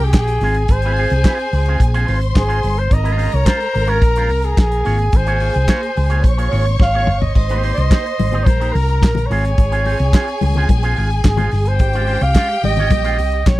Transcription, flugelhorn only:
0.04 G#4
0.18 G#4
0.72 C5
2.37 G#4
2.79 C5
2.93 D#5
3.34 C#5
3.46 C5
3.89 A#4
4.44 G#4
4.59 G#4
5.16 C5
6.82 F5
7.20 D#5
7.34 D#5
7.74 D#5
8.45 C5
8.72 A#4
9.26 C#5
11.25 G#4
11.68 C5
12.23 F5
12.65 D#5
13.47 C#5

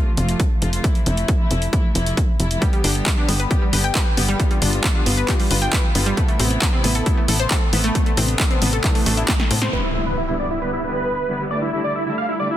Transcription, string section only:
Already playing: C3 F3 A3 F4
0.17 C3 F3 A3 F4
0.62 C3 F3 A3 F4
0.73 C3 F3 A3 F4
0.84 C3 F3 A3 E4
1.06 C3 F3 A3 E4
1.40 C3 F3 A3 E4
1.73 C3 F3 A3 E4
1.95 C3 F3 A3 E4
2.39 C3 F3 A3 E4
2.50 C3 F3 A3 E4
2.61 D3 G3 B3 G4
2.84 D3 G3 B3 G4
3.17 D3 G3 B3 G4
3.51 D3 G3 B3 G4
3.73 D3 G3 B3 G4
4.17 D3 G3 B3 G4
4.29 D3 G3 B3 G4
4.40 D3 G3 B3 F4
4.62 D3 G3 B3 F4
4.95 D3 G3 B3 F4
5.28 D3 G3 B3 F4
5.51 D3 G3 B3 F4
5.95 D3 G3 B3 F4
6.06 D3 G3 B3 F4
6.17 C3 A3 B3 E4
6.39 C3 A3 B3 E4
6.73 C3 A3 B3 E4
7.06 C3 A3 B3 E4
7.29 C3 A3 B3 E4
7.73 C3 A3 B3 E4
7.84 C3 A3 B3 E4
7.95 C3 A3 B3 D4
8.17 C3 A3 B3 D4
8.51 C3 A3 B3 D4
8.84 C3 A3 B3 D4
9.06 C3 A3 B3 D4
9.51 C3 A3 B3 D4
9.62 C3 A3 B3 D4
9.73 D3 G3 B3 E4
9.95 D3 G3 B3 E4
10.28 D3 G3 B3 E4
10.62 D3 G3 B3 E4
10.84 D3 G3 B3 E4
11.28 D3 G3 B3 E4
11.39 D3 G3 B3 E4
11.51 D3 G3 A3 E4
11.73 D3 G3 A3 E4
12.06 D3 G3 A3 E4
12.40 D3 G3 A3 E4

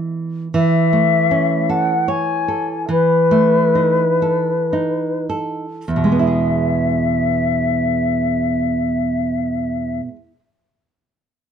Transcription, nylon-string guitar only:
Already playing: E3 G#3 E4
0.54 E3
0.93 A3
1.31 C#4
1.69 A4
2.08 C#5
2.48 A4
2.89 E3
3.31 A3
3.75 D#4
4.22 A4
4.73 D#4
5.29 A4
5.88 E2
5.96 B2
6.04 G#3
6.12 B3
6.19 E4
6.27 G#4

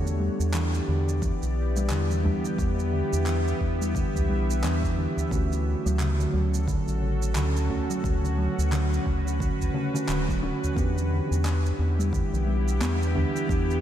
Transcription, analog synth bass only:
Already playing: E2
0.40 E2
0.88 E2
1.42 B1
1.90 E2
2.59 E2
3.13 E2
3.61 E2
4.15 B1
4.63 E2
5.31 D2
5.86 D2
6.34 D2
6.88 A1
7.36 D2
8.04 D2
8.58 D2
9.06 D2
9.60 A1
10.08 D1
10.76 E2
11.31 E2
11.79 E2
12.33 B1
12.81 E2
13.49 E2

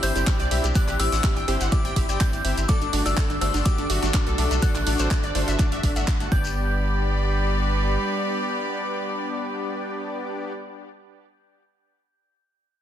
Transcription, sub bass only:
0.03 G1
0.16 G1
0.40 B1
0.51 B1
0.64 B1
0.88 A1
1.00 A1
1.12 A1
1.36 G1
1.48 G1
1.61 G1
1.85 G1
1.96 G1
2.09 G1
2.33 G1
2.45 G1
2.57 G1
2.82 G1
2.93 G1
3.06 G1
3.30 G1
3.41 G1
3.54 G1
3.78 G1
3.90 G1
4.03 G1
4.27 B1
4.38 B1
4.51 B1
4.75 A1
4.87 A1
4.99 A1
5.24 G1
5.35 G1
5.48 G1
5.72 G1
5.83 G1
5.96 G1
6.20 G1
6.32 G1

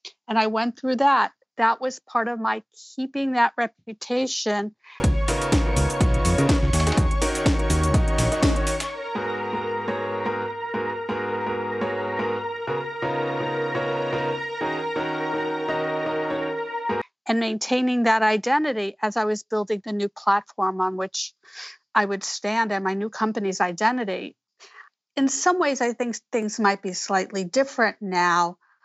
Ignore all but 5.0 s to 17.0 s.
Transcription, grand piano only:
5.28 C#3 B3 D#4 F4 A#4
5.66 C#3 B3 D#4 F4 A#4
6.01 C#3 B3 D#4 F4 C#5
6.38 C#3 B3 D#4 F4 A#4
6.87 D#3 C#4 D#4 F#4 G#4
7.22 D#3 C#4 D#4 F#4 A#4
7.59 D#3 C#4 D#4 F#4 A#4
7.94 D#3 C#4 D#4 F#4 D#5
8.32 D#3 C#4 D#4 F#4 D#5
8.56 D#3 C#4 D#4 F#4 C#5
9.15 G#2 B3 F#4 G#4 A#4
9.53 G#2 B3 F#4 G#4 A#4
9.88 G#2 B3 F#4 G#4 C#5
10.26 G#2 B3 F#4 G#4 A#4
10.74 G#2 B3 F#4 G#4 A#4
11.09 G#2 B3 F#4 G#4 A#4
11.46 G#2 B3 F#4 G#4 A#4
11.81 G#2 B3 F#4 G#4 C#5
12.19 G#2 B3 F#4 G#4 A#4
12.67 C#3 B3 F#4 G#4 A#4
13.02 C#3 B3 C#4 D#4 F4 A#4
13.40 C#3 B3 C#4 D#4 F4 A#4
13.75 C#3 B3 C#4 D#4 F4 C#5
14.12 C#3 B3 C#4 D#4 F4 A#4
14.61 D#3 C#4 D#4 F#4 G#4
14.96 D#3 C#4 D#4 F#4 A#4
15.33 D#3 C#4 D#4 F#4 A#4
15.68 D#3 C#4 D#4 F#4 D#5
16.06 D#3 C#4 D#4 F#4 D#5
16.30 D#3 C#4 D#4 F#4 C#5
16.89 G#2 B3 F#4 G#4 A#4

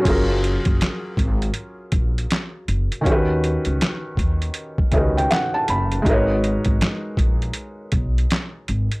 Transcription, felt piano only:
0.00 F#3 C#4
0.04 F4 G#4
0.09 A#4
3.01 D#3 C#4
3.06 F#4 G4
3.12 B4
4.91 D#3 C#4 F#4 G4 D#5
4.96 B4
5.17 G5
5.31 F#5
5.54 A5
5.70 B5
6.02 G#3 D#4
6.06 F#4 A#4
6.10 B4 C#5

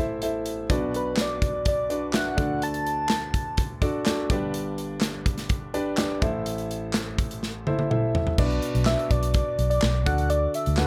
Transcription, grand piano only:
Already playing: A1 A2 E4 A4 C5 E5
0.22 E4 A4 C5 E5
0.70 B1 B2 D4 F#4 B4 D5
1.90 D4 F#4 B4 D5
2.13 D4 F#4 B4 E5
2.37 D2 D3 D4 F#4 A4 D5
3.82 D4 F#4 A4 D5
4.06 D4 F#4 A4 D5
4.31 G1 G2 D4 G4 B4 D5
5.74 D4 G4 B4 D5
5.98 D4 G4 B4 D5
6.22 A1 A2 E4 A4 C5 E5
7.67 E4 A4 C5 E5
7.90 E4 A4 C5 E5
8.39 B2 D4 F#4 B4 D5
8.86 D4 F#4 B4 D5
10.06 D3 D4 F#4 A4 D5
10.79 D4 F#4 A4 B4

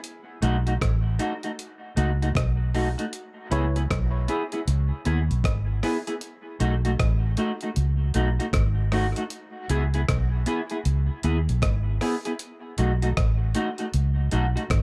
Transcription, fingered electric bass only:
0.43 B1
0.82 A1
1.97 C#2
2.36 B1
3.52 C#2
3.91 B1
4.68 C#2
5.07 D#2
5.31 B1
5.45 G#1
6.61 B1
7.00 A1
7.77 C#2
8.15 B1
8.53 G#1
9.70 C#2
10.09 B1
10.86 C#2
11.24 D#2
11.49 B1
11.62 G#1
12.79 B1
13.17 A1
13.94 C#2
14.33 B1
14.70 G#1

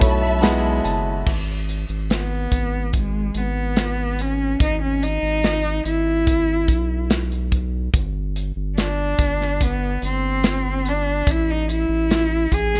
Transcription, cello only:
Already playing: A3
2.13 B3
2.96 G#3
3.37 B3
4.21 C#4
4.62 D#4
4.82 C#4
5.03 D#4
5.86 E4
8.78 D4
9.63 B3
10.05 C4
10.88 D4
11.30 E4
11.51 D#4
11.71 E4
12.54 G#4

